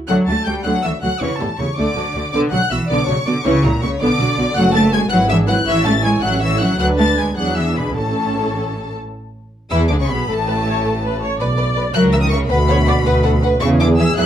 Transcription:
0.08 D2 D3 F#3 A3 F#5 F#6
0.27 D2 F#3 A3 D4 A5 A6
0.45 D2 G3 A3 F#4 G5 G6
0.64 D2 D3 F#3 A3 F#5 F#6
0.83 D2 E3 F#3 D4 E5 E6
1.02 D2 F#3 A3 F#4 F#5 F#6
1.20 E2 C#3 E3 C#4 C#5 C#6
1.39 E2 A2 G3 E4 A4 A5
1.58 E2 C#3 A3 G4 C#5 C#6
1.76 D2 D3 A3 D5 D6
1.96 D2 F#3 D4
2.15 D2 A3 F#4
2.32 B1 D3 B3 D5 D6
2.51 B1 F#3 D4 F#5 F#6
2.70 B1 E3 B3 F#4 E5 E6
2.88 B1 D3 B3 D5 D6
3.06 B1 C#3 F#3 D4 C#5 C#6
3.26 B1 D3 B3 F#4 D5 D6
3.44 C#2 C#3 E3 C#4 C#5 C#6
3.63 C#2 A#2 F#3 E4 A#4 A#5
3.81 C#2 C#3 A#3 F#4 C#5 C#6
4.00 B1 D3 B3 D5 D6
4.19 B1 F#3 D4
4.37 B1 B3 F#4
4.56 F#1 F#3 A3 F#4 F#5 F#6
4.73 A3 D4 A4 A5 A6
4.92 G#3 A3 F#4 G#5 G#6
5.10 G#1 F#3 E4 B4 F#5 F#6
5.28 E3 D4 G#4 E5 E6
5.47 F#3 E4 B4 F#5 F#6
5.66 A1 E3 E4 C#5 E5 E6
5.85 A3 C#4 E5 A5 A6
6.03 G#3 E4 C#5 G#5 G#6
6.21 A1 F#3 C#4 E5 F#5 F#6
6.41 E3 E4 C#5 E5 E6
6.59 F#3 C#4 E5 F#5 F#6
6.78 D2 F#3 D4 B4 F#5 F#6
6.98 A3 A5 A6
7.17 G#3 G#5 G#6
7.36 E2 F#3 D4 G#4 F#5 F#6
7.56 E3 E5 E6
7.76 B2 B4 B5
7.95 A1 A2 C#4 A4 A5
9.70 E2 E3 E4 G#4 E6
9.88 D2 D3 D4 D6
9.99 C#2 C#3 C#4 C#6
10.08 B1 B2 B3 B5
10.28 A1 A2 A3 A4 A5
10.47 B4
10.67 C#5
10.84 A4
11.03 B4
11.22 C#5
11.40 B1 B4 D5
11.57 B4 D5
11.76 B4 D5
11.94 C#2 F#3 A#4 E5 F#6
12.13 E3 A#4 E5 E6
12.22 D#3 D#6
12.30 C#3 A#4 E5 C#6
12.49 D2 B2 B4 F#5 B5
12.68 B4 C#5 F#5
12.86 B4 D5 F#5
13.05 D2 B4 F#5
13.23 A4 B4 F#5
13.43 B4 F#5
13.60 E2 C#3 G#4 E5 C#6
13.80 D3 G#4 E5 D6
13.99 E3 G#4 E5 E6
14.17 E2 F#3 G#4 E5 F#6

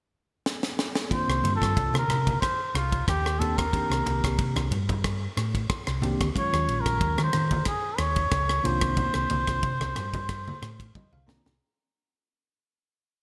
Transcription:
0.46 snare
0.63 snare
0.79 snare
0.95 snare
1.10 D#3 A#3 C4 D4 F4 C5, muted fingered electric bass stroke, kick, ride
1.28 C2, cross-stick
1.43 G2, ride, high conga
1.56 A4
1.62 G2, kick, cross-stick, ride
1.77 C2, kick, ride
1.93 C3, cross-stick, high conga
1.98 A#4
2.08 C3, cross-stick, ride, low conga
2.27 kick, ride, high conga
2.40 C5, kick, cross-stick, ride
2.74 C2 F4, cross-stick, ride
2.92 kick, ride
3.08 D#2 G4, kick, cross-stick, ride
3.26 cross-stick
3.39 D#3 A#3 C4 D4 G4 A4, ride, low conga
3.57 A#4, kick, cross-stick, ride
3.73 D#3 A#3 C4 D4 G4, kick, ride
3.90 C2, cross-stick
4.06 C2, ride, high conga
4.24 C2, kick, cross-stick, ride
4.38 C3, kick, ride
4.56 C2, cross-stick, high conga
4.71 G2, ride, low conga
4.89 kick, ride, high conga
5.04 kick, cross-stick, ride
5.37 A2, cross-stick, ride
5.55 kick, ride
5.70 kick, cross-stick, ride
5.87 C2, cross-stick
6.02 D#3 A#3 C4 D4 G4, ride, low conga
6.20 D2, kick, cross-stick, ride
6.34 D#3 F#3 G#3 C#4 F4 C#5, kick, ride
6.53 D#2, cross-stick
6.68 A#1, ride
6.81 A#4
6.86 A#1, kick, cross-stick, ride
7.01 D#2, kick, ride
7.18 D#3, cross-stick, high conga
7.23 C5
7.33 D#3, cross-stick, ride, low conga
7.51 kick, ride, high conga
7.65 G#4, kick, cross-stick, ride
7.98 D#2 C#5, cross-stick, ride
8.16 kick, ride
8.31 C#2, kick, cross-stick, ride
8.49 cross-stick
8.63 C2 D#3 A#3 C4 D4 F4 C5, ride, low conga
8.81 kick, cross-stick, ride
8.97 kick, ride, low conga
9.14 C2, cross-stick
9.30 C2, ride, high conga, low conga
9.47 C2, kick, cross-stick, ride
9.63 C3, kick, ride
9.80 C2, cross-stick, high conga
9.95 G2, cross-stick, ride, low conga
10.13 kick, ride, high conga
10.29 kick, cross-stick, ride
10.48 high conga
10.62 A2, cross-stick, ride
10.80 kick, ride
10.95 D#5, kick, high tom, high conga
11.13 C2 F5, high conga
11.27 D#3 A#3 C4 D4 F4 A#5, snare, low conga
11.46 C2, snare, low conga

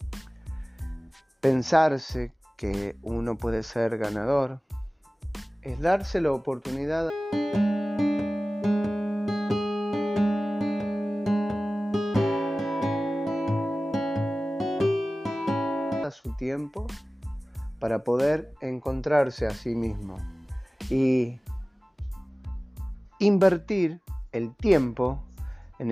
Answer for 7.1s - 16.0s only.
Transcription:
Already playing: E2 E4 G#4
7.32 D4
7.53 E2 G#3
7.99 D4
8.19 E2
8.64 G#3
8.84 E2
9.28 G#4
9.50 E2 G#4
9.93 D4
10.16 E2 G#3
10.61 D4
10.80 E2
11.26 G#3
11.50 E2
11.94 G#4
12.14 A2 E3 C#4 E4 G4
12.59 E4
12.82 A2 C#4
13.27 E4
13.48 A2
13.94 C#4
14.16 A2
14.60 F#4
14.80 A2 G4
15.25 E4
15.47 A2 C#4
15.92 E4

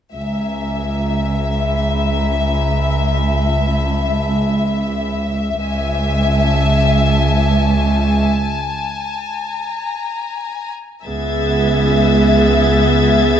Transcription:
0.14 C#2 E5 G#5 A#5
1.52 B5
3.45 A5
5.61 C#2 E5 G#5
6.31 A5
9.60 A#5
11.04 C#2 B3 G#4 E5 G#6 A6

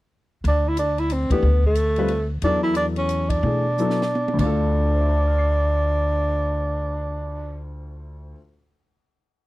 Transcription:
0.44 D2 D4, ride
0.68 E4
0.77 D4, hi-hat pedal, ride
0.98 E4, ride
1.10 C4, hi-hat pedal, ride
1.30 D#2 E3 A3 B3 D4 G4, kick, ride
1.42 D2
1.63 A3, kick
1.75 hi-hat pedal, ride
1.96 G3 C4 F4 B4, ride
2.08 ride
2.42 E2 F#3 B3 D4 E4 A4, ride
2.63 E4
2.75 D4, hi-hat pedal, ride
2.96 C#4, ride
3.09 hi-hat pedal, ride
3.29 D4, kick, ride
3.43 B2 E3 A3 D4 G#4
3.78 F#3 B3 E4 A4, hi-hat pedal
3.90 snare
4.02 snare
4.15 high tom
4.28 high tom
4.33 D2 D3
4.38 D2 A3 D4, kick, crash
4.43 F4 A4
4.93 C5
5.00 E5
5.09 A5
5.17 D6
5.28 F6
5.38 C7

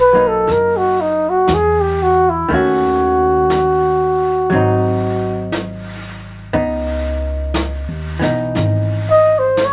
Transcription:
Already playing: B1 F#3 A#3 D#4
0.00 B4
0.13 F#3 A#3 D#4
0.28 A4
0.47 F#1, brush sweep, snare
0.52 A#4
0.77 F#4
1.01 D#4
1.29 F#4
1.47 E2, brush sweep, snare, hi-hat pedal
1.54 G#4
1.81 G4
2.03 F#4
2.30 E4
2.49 D#2 D#3 A3 C#4, brush sweep
2.54 F#4
3.50 brush sweep, snare, hi-hat pedal
4.50 G#1 F#3 C4, brush sweep
4.55 D#4
5.52 brush sweep, snare, hi-hat pedal
6.53 C#2 B3 D#4, brush sweep
7.54 brush sweep, snare, hi-hat pedal
7.89 D#2
8.20 B1 E3 B3 D#4, snare
8.55 G#1, brush sweep, snare
9.10 D#5
9.39 C5
9.57 brush sweep, snare, hi-hat pedal
9.65 C#5

